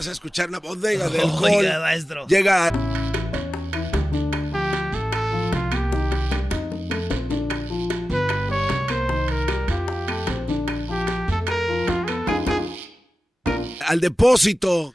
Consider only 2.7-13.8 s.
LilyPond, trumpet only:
\new Staff \with { instrumentName = "Trumpet" } { \time 4/4 \key bes \major \tempo 4 = 151 e'4. r2 r8 | r8 g'4 a'8 a'4 f'8 g'8~ | g'4. r2 r8 | r4. ces''4 des''4 c''8~ |
c''8 bes'4 g'2 r8 | r8 g'4 a'8 bes'4 f'16. aes'32 a'8 | aes'8 aes'8 r2 bes'8 r8 | }